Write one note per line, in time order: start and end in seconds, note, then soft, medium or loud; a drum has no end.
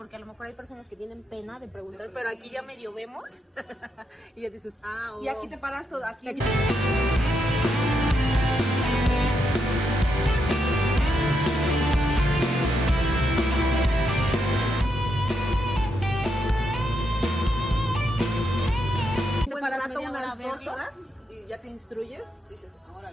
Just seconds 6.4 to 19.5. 6.40 6.68 E4 medium
6.40 7.14 G4 medium
6.40 9.03 C5 medium
6.40 9.03 E5 medium
6.40 7.14 C6 medium
6.44 6.64 G1 medium
6.44 6.66 C3 medium
6.44 6.67 G3 medium
6.44 6.68 C4 medium
6.44 6.68 A4 medium
6.44 6.70 A5 medium
6.67 6.89 G1 medium
6.67 7.14 C3 medium
6.67 6.93 G3 medium
6.67 6.92 C4 medium
6.67 6.91 E4 medium
6.67 7.13 G4 medium
6.67 7.17 G5 loud
6.67 snare loud
6.67 open hi-hat medium
6.92 7.12 B1 medium
6.92 7.15 G3 medium
6.92 7.15 C4 medium
6.92 7.15 E4 medium
6.92 snare soft
7.14 7.36 A1 medium
7.14 7.62 A2 medium
7.14 7.63 E3 loud
7.14 7.41 A3 loud
7.14 7.40 C4 loud
7.14 7.38 E4 loud
7.14 7.61 E4 medium
7.14 9.05 A4 medium
7.14 10.93 B5 medium
7.14 kick loud
7.14 crash loud
7.19 7.67 E5 loud
7.39 7.59 A1 medium
7.39 7.63 A3 medium
7.39 7.64 C4 medium
7.39 7.65 E4 medium
7.63 7.84 A1 medium
7.63 8.11 A2 loud
7.63 8.10 E3 loud
7.63 7.88 A3 medium
7.63 7.87 C4 loud
7.63 8.09 D4 medium
7.63 7.86 E4 loud
7.63 snare loud
7.63 open hi-hat medium
7.67 8.15 D5 medium
7.87 8.08 A1 loud
7.87 8.11 A3 medium
7.87 8.11 C4 medium
7.87 8.12 E4 medium
8.11 8.31 A1 medium
8.11 8.35 E3 medium
8.11 8.34 A3 medium
8.11 8.34 C4 medium
8.11 8.33 E4 medium
8.11 8.36 C5 medium
8.11 kick loud
8.11 open hi-hat medium
8.34 8.55 A1 medium
8.34 8.84 A2 medium
8.34 8.57 E3 medium
8.34 8.57 A3 medium
8.34 8.58 C4 medium
8.34 8.80 C4 medium
8.34 8.59 E4 medium
8.34 8.84 C5 medium
8.34 kick medium
8.58 8.78 G2 medium
8.58 9.05 E3 medium
8.58 8.83 A3 medium
8.58 8.82 C4 medium
8.58 8.80 E4 medium
8.58 snare loud
8.58 open hi-hat medium
8.81 9.02 F#1 medium
8.81 9.06 A3 medium
8.81 9.27 B3 medium
8.81 9.05 C4 medium
8.81 9.05 E4 medium
8.81 9.28 B4 medium
9.05 9.26 G1 loud
9.05 9.51 G2 loud
9.05 9.52 D3 loud
9.05 9.31 G3 loud
9.05 9.30 B3 medium
9.05 9.29 D4 loud
9.05 10.96 G4 medium
9.05 10.95 B4 medium
9.05 10.95 D5 medium
9.05 kick loud
9.05 open hi-hat medium
9.30 9.50 G1 medium
9.30 9.53 G3 medium
9.30 9.54 B3 medium
9.30 9.55 D4 medium
9.53 9.74 G1 medium
9.53 10.01 G2 loud
9.53 9.99 D3 loud
9.53 9.78 G3 medium
9.53 9.76 B3 medium
9.53 9.76 D4 loud
9.53 snare loud
9.53 open hi-hat medium
9.76 9.98 G1 loud
9.76 10.00 G3 medium
9.76 10.01 B3 medium
9.76 10.02 D4 medium
10.00 10.22 F1 medium
10.00 10.25 D3 medium
10.00 10.25 G3 medium
10.00 10.24 B3 medium
10.00 10.23 D4 medium
10.00 kick loud
10.00 open hi-hat medium
10.24 10.46 D2 medium
10.24 10.74 G2 medium
10.24 10.47 D3 medium
10.24 10.48 G3 medium
10.24 10.49 B3 medium
10.24 10.50 D4 loud
10.24 10.33 A4 medium
10.24 kick medium
10.29 10.35 A5 loud
10.48 10.70 D2 loud
10.48 10.95 D3 medium
10.48 10.74 G3 medium
10.48 10.73 B3 medium
10.48 10.71 D4 medium
10.48 10.94 G4 medium
10.48 11.00 G5 loud
10.48 snare loud
10.48 open hi-hat medium
10.72 10.94 G1 loud
10.72 10.96 G3 medium
10.72 10.96 B3 medium
10.72 10.95 D4 medium
10.96 11.17 D2 loud
10.96 11.43 D3 loud
10.96 11.22 F3 medium
10.96 12.87 F3 medium
10.96 11.21 A3 loud
10.96 11.19 D4 loud
10.96 11.66 E4 medium
10.96 12.87 A4 medium
10.96 12.87 D5 medium
10.96 11.72 E5 loud
10.96 12.87 A5 medium
10.96 kick loud
10.96 open hi-hat medium
11.20 11.41 D2 medium
11.20 11.44 F3 medium
11.20 11.45 A3 medium
11.20 11.45 D4 medium
11.44 11.65 D2 medium
11.44 11.90 D3 medium
11.44 11.70 F3 loud
11.44 11.68 A3 loud
11.44 11.66 D4 loud
11.44 snare loud
11.44 open hi-hat medium
11.68 11.89 D2 medium
11.68 11.92 F3 medium
11.68 11.93 A3 medium
11.68 11.93 D4 medium
11.68 11.92 D4 medium
11.68 11.93 D5 medium
11.91 12.13 D2 loud
11.91 12.17 D3 medium
11.91 12.17 F3 medium
11.91 12.16 A3 medium
11.91 12.14 D4 loud
11.91 12.16 D4 medium
11.91 12.18 D5 medium
11.91 kick loud
11.91 open hi-hat medium
12.15 12.37 D2 medium
12.15 12.38 D3 medium
12.15 12.38 F3 medium
12.15 12.39 A3 medium
12.15 12.40 D4 loud
12.15 12.63 F4 medium
12.15 12.62 F5 medium
12.15 kick medium
12.39 12.60 C3 medium
12.39 12.86 D3 medium
12.39 12.65 F3 medium
12.39 12.64 A3 medium
12.39 12.62 D4 medium
12.39 snare loud
12.39 open hi-hat medium
12.64 12.84 B1 medium
12.64 12.88 F3 medium
12.64 12.88 A3 medium
12.64 12.87 D4 medium
12.88 13.09 C2 medium
12.88 13.35 C3 loud
12.88 13.13 G3 medium
12.88 13.12 C4 loud
12.88 14.79 E4 medium
12.88 14.29 E4 medium
12.88 13.11 E4 loud
12.88 14.79 G4 medium
12.88 14.79 C5 medium
12.88 14.29 E5 loud
12.88 14.79 G5 medium
12.88 kick loud
12.88 open hi-hat medium
13.11 13.32 C2 medium
13.11 13.36 G3 medium
13.11 13.37 C4 medium
13.11 13.37 E4 medium
13.36 13.57 C2 medium
13.36 13.82 C3 loud
13.36 13.61 G3 loud
13.36 13.60 C4 loud
13.36 13.58 E4 loud
13.36 snare loud
13.36 open hi-hat medium
13.59 13.81 C2 medium
13.59 13.83 G3 medium
13.59 13.84 C4 medium
13.59 13.85 E4 medium
13.84 14.05 A1 loud
13.84 14.09 C3 medium
13.84 14.09 G3 medium
13.84 14.08 C4 medium
13.84 14.06 E4 medium
13.84 kick loud
13.84 open hi-hat medium
14.08 14.28 G1 medium
14.08 14.30 C3 medium
14.08 14.31 G3 medium
14.08 14.32 C4 medium
14.08 14.33 E4 medium
14.08 14.33 D5 loud
14.31 14.52 G1 medium
14.31 14.79 C3 medium
14.31 14.57 G3 medium
14.31 14.55 C4 medium
14.31 14.54 E4 medium
14.31 14.80 C5 loud
14.31 snare loud
14.31 open hi-hat medium
14.55 14.76 A1 medium
14.55 14.80 G3 medium
14.55 14.79 C4 medium
14.55 14.78 E4 medium
14.55 snare soft
14.80 15.00 G1 medium
14.80 15.28 B4 medium
14.80 kick medium
14.80 open hi-hat medium
15.05 15.24 G1 medium
15.05 open hi-hat soft
15.29 15.48 G1 medium
15.29 15.74 B4 medium
15.29 snare medium
15.29 open hi-hat medium
15.53 15.72 G1 medium
15.53 kick medium
15.53 open hi-hat soft
15.76 15.96 G1 medium
15.76 15.83 A4 medium
15.76 kick medium
15.76 open hi-hat soft
16.01 16.21 G1 medium
16.01 16.25 G4 medium
16.01 open hi-hat soft
16.25 16.45 G1 medium
16.25 16.75 A4 medium
16.25 snare medium
16.25 open hi-hat medium
16.49 16.69 A1 medium
16.49 kick medium
16.49 open hi-hat soft
16.73 16.93 A1 medium
16.73 17.96 C5 medium
16.73 open hi-hat medium
16.97 17.18 A1 medium
16.97 open hi-hat soft
17.22 17.42 E2 medium
17.22 snare loud
17.22 open hi-hat medium
17.46 17.66 A1 medium
17.46 kick medium
17.46 open hi-hat soft
17.70 17.90 A1 medium
17.70 kick medium
17.70 open hi-hat medium
17.95 18.15 A1 medium
17.95 18.18 D5 medium
17.95 open hi-hat soft
18.19 18.38 A1 medium
18.19 18.67 C5 medium
18.19 snare medium
18.19 open hi-hat medium
18.44 18.63 F#1 medium
18.44 open hi-hat soft
18.57 snare soft
18.68 18.87 G1 medium
18.68 19.13 B4 medium
18.68 kick medium
18.68 open hi-hat medium
18.92 19.11 G1 medium
18.92 snare soft
18.92 open hi-hat soft
19.16 19.35 G1 medium
19.16 19.46 B4 medium
19.16 snare medium
19.16 open hi-hat medium
19.41 19.46 G1 medium
19.41 kick medium
19.41 open hi-hat soft